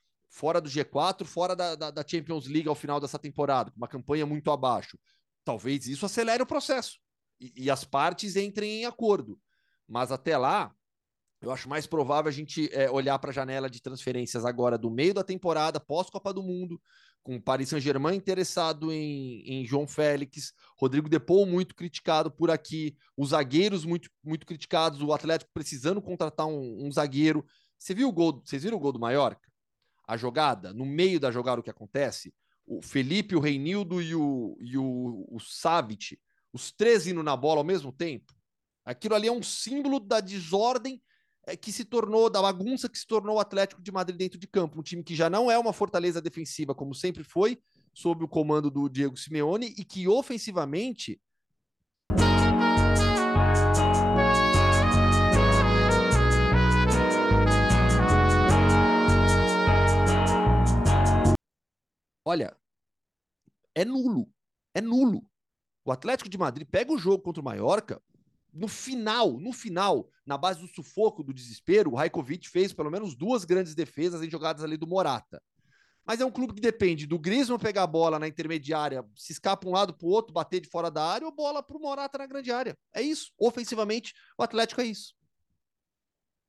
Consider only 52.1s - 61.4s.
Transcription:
52.15 fingered electric bass F#1, tine electric piano F#3 A#3 D#4, clean electric guitar F#3 A#3 D#4, shaker
52.19 clean electric guitar G#4, tine electric piano G#4, trumpet A#4
52.38 trumpet A#4, shaker
52.60 trumpet A#4
52.77 fingered electric bass F#1, shaker
52.96 trumpet G#4, shaker
53.16 trumpet F#4, shaker
53.35 fingered electric bass F#1, clean electric guitar A#3 D#4 G#4, trumpet F#4
53.55 shaker
53.75 clean electric guitar F#3 A#3 D#4 G#4, shaker
53.94 shaker
54.13 fingered electric bass A#1, tine electric piano F#3 A#3 D#4 F#4
54.17 trumpet C#5
54.35 shaker
54.54 fingered electric bass F#1, clean electric guitar F#3 A#3 D#4 G#4, shaker
54.73 shaker
54.83 trumpet D#5
54.92 fingered electric bass F#1, shaker
55.12 shaker
55.31 fingered electric bass G#1, clean electric guitar G#2 F#3 B3 D#4, tine electric piano F#3 B3 D#4, shaker
55.36 tine electric piano G#4, trumpet C#5
55.52 shaker
55.62 trumpet G#4
55.89 trumpet A#4, shaker
56.11 fingered electric bass B1, trumpet G#4, shaker
56.31 shaker
56.51 fingered electric bass B1, clean electric guitar F#3 B3 D#4, trumpet B4
56.71 shaker
56.86 trumpet A4
56.90 clean electric guitar G#2 F#3 B3 D#4, trumpet A#4, shaker
57.11 shaker
57.31 fingered electric bass G#1
57.46 trumpet G#4
57.51 shaker
57.69 fingered electric bass A#1, clean electric guitar G#2 F#3 B3 D#4, shaker
57.90 shaker
57.99 trumpet F#4
58.09 fingered electric bass F1, tine electric piano F#3 B3 D#4 G#4, shaker
58.30 shaker
58.47 fingered electric bass F#1, tine electric piano F#3 A#3 D#4, clean electric guitar F#3 A#3 D#4, shaker
58.51 clean electric guitar G#4, tine electric piano G#4, trumpet A#4
58.69 shaker
59.08 fingered electric bass F#1, shaker
59.29 shaker
59.48 shaker
59.67 fingered electric bass F#1, clean electric guitar A#3 D#4 G#4
59.88 shaker
60.07 clean electric guitar F#3 A#3 D#4 G#4, shaker
60.27 shaker
60.46 fingered electric bass A#1
60.66 shaker
60.86 fingered electric bass F#1, clean electric guitar F#3 A#3 D#4 G#4, shaker
61.06 shaker
61.24 fingered electric bass F#1, tine electric piano F#3 A#3 D#4 F4, shaker

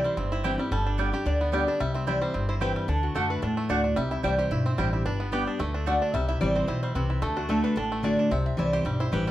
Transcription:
Already playing: steel-string acoustic guitar C3 E3 G3 C4 E4, five-string banjo C4 E4
0.04 five-string banjo G3, resonator guitar played with a steel bar C5
0.17 upright bass G1, steel-string acoustic guitar G2, five-string banjo C4
0.32 five-string banjo E4, resonator guitar played with a steel bar C5
0.44 steel-string acoustic guitar E3 G3 C4 E4, mandolin C4 E4 C5 G5, five-string banjo G4, resonator guitar played with a steel bar B4
0.58 five-string banjo G3, steel-string acoustic guitar C4 E4
0.71 upright bass G1, steel-string acoustic guitar G2, five-string banjo G3, resonator guitar played with a steel bar A4
0.87 five-string banjo D4
0.98 steel-string acoustic guitar G3 B3 D4 G4, five-string banjo G3, mandolin B3 G4 D5 G5
1.12 steel-string acoustic guitar D4 G4, five-string banjo G4, resonator guitar played with a steel bar G4
1.26 upright bass D2, steel-string acoustic guitar D3, five-string banjo D4, resonator guitar played with a steel bar D5
1.41 five-string banjo B3
1.52 steel-string acoustic guitar G3 B3 D4 G4, five-string banjo G3, mandolin B3 G4 D5 G5, resonator guitar played with a steel bar D5
1.67 five-string banjo D4, steel-string acoustic guitar D4 G4
1.80 upright bass C2, steel-string acoustic guitar C3, five-string banjo G3, resonator guitar played with a steel bar E5
1.94 five-string banjo C4, resonator guitar played with a steel bar E5
2.07 steel-string acoustic guitar E3 G3 C4 E4, mandolin C4 E4 C5 G5, five-string banjo E4, resonator guitar played with a steel bar D5
2.21 five-string banjo G3, resonator guitar played with a steel bar C5
2.34 upright bass G1, steel-string acoustic guitar G2, five-string banjo C4
2.49 five-string banjo E4, resonator guitar played with a steel bar C5
2.60 steel-string acoustic guitar E3 G3 C4 E4, mandolin C4 E4 C5 G5, five-string banjo G4, resonator guitar played with a steel bar B4
2.76 five-string banjo G3
2.88 upright bass D2, steel-string acoustic guitar D3, five-string banjo D4, resonator guitar played with a steel bar A4
3.03 resonator guitar played with a steel bar F#4
3.14 upright bass F#2, steel-string acoustic guitar D3 A3 D4 F#4, mandolin A3 F#4 D5 F#5, five-string banjo A3, resonator guitar played with a steel bar A4
3.30 five-string banjo D4, resonator guitar played with a steel bar B4
3.42 upright bass E2, steel-string acoustic guitar A2, five-string banjo D4, resonator guitar played with a steel bar A4
3.57 five-string banjo A3
3.69 upright bass D2, steel-string acoustic guitar D3 A3 D4 F#4, mandolin A3 F#4 D5 F#5, five-string banjo D4, resonator guitar played with a steel bar D5
3.84 five-string banjo D4
3.96 upright bass C2, steel-string acoustic guitar C3, five-string banjo G3, resonator guitar played with a steel bar E5
4.11 five-string banjo E4, resonator guitar played with a steel bar E5
4.23 upright bass C2, steel-string acoustic guitar E3 G3 C4 E4, five-string banjo G3, mandolin C4 E4 C5 G5, resonator guitar played with a steel bar D5
4.38 five-string banjo G4, resonator guitar played with a steel bar C5
4.51 upright bass B1, steel-string acoustic guitar G2, five-string banjo E4
4.66 five-string banjo C4, resonator guitar played with a steel bar C5
4.77 upright bass A1, steel-string acoustic guitar E3 G3 C4 E4, five-string banjo G3, mandolin C4 E4 C5 G5, resonator guitar played with a steel bar G4
4.93 five-string banjo E4
5.05 upright bass G1, steel-string acoustic guitar G2, five-string banjo D4, resonator guitar played with a steel bar B4
5.20 five-string banjo B3
5.32 steel-string acoustic guitar G3 B3 D4 G4, mandolin B3 G4 D5 G5, five-string banjo G4, resonator guitar played with a steel bar B4
5.47 five-string banjo D4
5.59 upright bass D2, steel-string acoustic guitar D3, five-string banjo A3, resonator guitar played with a steel bar A4
5.74 five-string banjo D4
5.86 steel-string acoustic guitar D3 A3 D4 F#4, mandolin A3 F#4 D5 F#5, five-string banjo A3, resonator guitar played with a steel bar D5
6.02 five-string banjo D4
6.14 upright bass C2, steel-string acoustic guitar C3, five-string banjo G3, resonator guitar played with a steel bar E5
6.28 five-string banjo E4, resonator guitar played with a steel bar E5
6.41 upright bass A1, steel-string acoustic guitar E3 G3 C4 E4, five-string banjo G3, resonator guitar played with a steel bar D5
6.55 five-string banjo C4, resonator guitar played with a steel bar C5
6.67 upright bass B1, steel-string acoustic guitar B2, five-string banjo E4, resonator guitar played with a steel bar C5
6.83 five-string banjo G3, resonator guitar played with a steel bar C5
6.95 upright bass C2, steel-string acoustic guitar C3, five-string banjo C4, resonator guitar played with a steel bar B4
7.10 five-string banjo E4
7.22 upright bass D2, steel-string acoustic guitar D3, five-string banjo A3, resonator guitar played with a steel bar A4
7.36 five-string banjo D4, resonator guitar played with a steel bar F#4
7.49 steel-string acoustic guitar D3 A3 D4 F#4, five-string banjo A3, resonator guitar played with a steel bar A4
7.64 five-string banjo D4, resonator guitar played with a steel bar B4
7.76 upright bass A1, steel-string acoustic guitar A2, five-string banjo D4, resonator guitar played with a steel bar A4
7.92 five-string banjo A3
8.03 steel-string acoustic guitar D3 A3 D4 F#4, five-string banjo D4, resonator guitar played with a steel bar D5
8.19 five-string banjo D4
8.31 upright bass C2, steel-string acoustic guitar C3, five-string banjo C4, resonator guitar played with a steel bar E5
8.46 resonator guitar played with a steel bar E5
8.57 upright bass C2, steel-string acoustic guitar E3 G3 C4 E4, five-string banjo E4, resonator guitar played with a steel bar D5
8.73 five-string banjo G4, resonator guitar played with a steel bar C5
8.85 upright bass B1, steel-string acoustic guitar G2, five-string banjo G3
9.00 five-string banjo E4, resonator guitar played with a steel bar C5
9.12 upright bass A1, steel-string acoustic guitar E3 G3 C4 E4, five-string banjo G4, resonator guitar played with a steel bar B4
9.27 five-string banjo G3

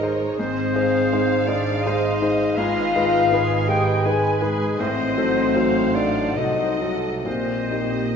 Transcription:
Already playing: double bass section G#1, cello section G#2, grand piano G#2 G#3 D#4 C5, viola section A#4, violin section D#5
0.01 grand piano G#3 D#4 C5, violin section C#5
0.37 double bass section G#1, cello section G#2, grand piano G#2, french horn section C4, viola section G#4, violin section C5 D#5, clarinet C5, flute C5
0.74 grand piano G#3 D#4 C5, violin section F5
1.12 grand piano G#3 D#4 C5, violin section C5
1.47 grand piano G#3 D#4 C5, french horn section D4, clarinet D5, flute D5
1.83 grand piano G#3 D#4, french horn section D#4, viola section C5, violin section C5, clarinet D#5, flute D#5
1.87 grand piano C5
2.22 grand piano G#3 D#4 C5, violin section D#5
2.56 double bass section G#1, cello section G#2, grand piano G#2, french horn section F4, viola section B4, violin section D#5 G#5, flute F5, clarinet F5
2.94 grand piano G#3 D#4 B4, violin section G5
3.30 grand piano G#3 D#4 B4, violin section B4 G#5, viola section D#5
3.67 grand piano G#3 D#4 B4, french horn section G4, violin section B4, flute G5, clarinet G5
4.04 grand piano G#3 D#4 B4, french horn section G#4, viola section B4, flute G#5, clarinet G#5, violin section G#5
4.41 french horn section G#3, grand piano G#3 D#4 B4, clarinet G#4, flute G#4
4.79 double bass section A1, cello section A2, grand piano A2, french horn section C4, flute C5, viola section C5, clarinet C5, violin section D#5 F#5
5.17 grand piano F#3 D#4 A4
5.54 grand piano F#3 D#4 A4, violin section F5
5.94 grand piano F#3 D#4 A4, french horn section D4, flute D5, clarinet D5
6.35 double bass section C2, cello section C3, grand piano F#3 D#4 A4, french horn section D#4, viola section C5, violin section D#5, flute D#5, clarinet D#5
6.80 grand piano F#3 D#4 A4, viola section A4
7.24 double bass section A#1, cello section A#2, grand piano A#2, french horn section C4, viola section G4, clarinet C5, flute C5, violin section D#5
7.71 grand piano A#3 D#4 G4

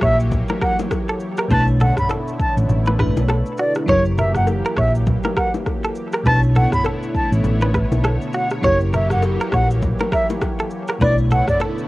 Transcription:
Already playing: analog synth pad E3 F#3 A#3 G4 C#5, fm electric piano F#3 E4 G4 A#4
0.01 fingered electric bass A#1, clean electric guitar C#5, flute E5, kick, cross-stick, shaker
0.20 shaker
0.31 kick, low conga, shaker
0.48 clean electric guitar A#4, low bongo, shaker
0.61 clean electric guitar A#4, flute F#5, kick, cross-stick, shaker
0.79 low bongo, shaker
0.91 kick, cross-stick, high bongo, shaker
1.08 clean electric guitar A4, shaker
1.20 shaker
1.37 clean electric guitar A#4, cross-stick, shaker
1.48 fingered electric bass B1, fm electric piano B2 A3 D4 E4, analog synth pad D3 A3 B3 E4, clean electric guitar B4, flute A5, kick, low conga, shaker
1.53 fm electric piano B4
1.60 fm electric piano C#5
1.68 shaker
1.80 clean electric guitar A4, flute F#5, low conga, shaker
1.97 flute B5, kick, cross-stick, mid tom, shaker
2.09 clean electric guitar A4, high bongo, shaker
2.28 shaker
2.40 flute A5, kick, shaker
2.57 fingered electric bass A1, shaker
2.69 fingered electric bass A1, low conga, shaker
2.86 clean electric guitar B4, low bongo, shaker
2.98 fm electric piano B2 A3 D4 E4 B4, clean electric guitar B4, kick, cross-stick, mid tom, shaker
3.16 fingered electric bass B1, low bongo, shaker
3.28 clean electric guitar A4, cross-stick, high bongo, shaker
3.46 shaker
3.57 clean electric guitar F#4, flute D5, shaker
3.75 cross-stick, shaker
3.86 fingered electric bass F#1, analog synth pad E3 F#3 A#3 G4, fm electric piano F#3 E4 G4, flute C#5, clean electric guitar C#5, kick, low conga, shaker
3.91 fm electric piano A#4
4.05 shaker
4.18 clean electric guitar A#4, flute E5, low conga, shaker
4.34 flute F#5, cross-stick, mid tom, shaker
4.47 high bongo, shaker
4.65 clean electric guitar A#4, shaker
4.77 fingered electric bass A#1, clean electric guitar C#5, flute E5, kick, cross-stick, shaker
4.95 shaker
5.07 kick, low conga, shaker
5.23 clean electric guitar A#4, low bongo, shaker
5.37 clean electric guitar A#4, flute F#5, kick, cross-stick, shaker
5.54 low bongo, shaker
5.66 kick, cross-stick, high bongo, shaker
5.84 clean electric guitar A4, shaker
5.95 shaker
6.12 clean electric guitar A#4, cross-stick, shaker
6.23 fingered electric bass B1, fm electric piano B2 A3 D4 E4, analog synth pad D3 A3 B3 E4 C#5, clean electric guitar B4, flute A5, kick, low conga, shaker
6.28 fm electric piano C5
6.35 fm electric piano C#5
6.43 shaker
6.55 clean electric guitar A4, flute F#5, low conga, shaker
6.72 flute B5, kick, cross-stick, mid tom, shaker
6.85 clean electric guitar A4, high bongo, shaker
7.03 shaker
7.15 flute A5, kick, shaker
7.32 fingered electric bass A1, shaker
7.44 fingered electric bass A1, low conga, shaker
7.61 clean electric guitar B4, low bongo, shaker
7.74 clean electric guitar B4, kick, cross-stick, shaker
7.92 fingered electric bass B1, low bongo, shaker
8.04 clean electric guitar A4, cross-stick, high bongo, shaker
8.22 shaker
8.33 clean electric guitar F#4, flute F#5, shaker
8.50 cross-stick, shaker
8.61 fingered electric bass F#1, analog synth pad E3 F#3 A#3 G4, fm electric piano F#3 E4 G4, clean electric guitar C#5, flute C#5, kick, low conga, shaker
8.66 fm electric piano A#4
8.81 shaker
8.93 clean electric guitar A#4, flute E5, low conga, shaker
9.10 flute F#5, cross-stick, mid tom, shaker
9.22 high bongo, shaker
9.41 clean electric guitar A#4, shaker
9.52 fingered electric bass A#1, clean electric guitar C#5, flute F#5, kick, cross-stick, shaker
9.70 shaker
9.82 kick, low conga, shaker
9.99 clean electric guitar A#4, low bongo, shaker
10.12 clean electric guitar A#4, flute E5, kick, cross-stick, shaker
10.30 low bongo, shaker
10.41 kick, cross-stick, high bongo, shaker
10.59 clean electric guitar A4, shaker
10.70 shaker
10.88 clean electric guitar A#4, cross-stick, shaker
10.99 fingered electric bass B1, fm electric piano B2 A3 D4 E4, analog synth pad D3 A3 B3 E4, clean electric guitar B4, flute D5, kick, low conga, shaker
11.04 fm electric piano C#5
11.18 shaker
11.31 clean electric guitar A4, flute F#5, low conga, shaker
11.47 flute D5, kick, cross-stick, mid tom, shaker
11.60 clean electric guitar A4, high bongo, shaker
11.78 shaker

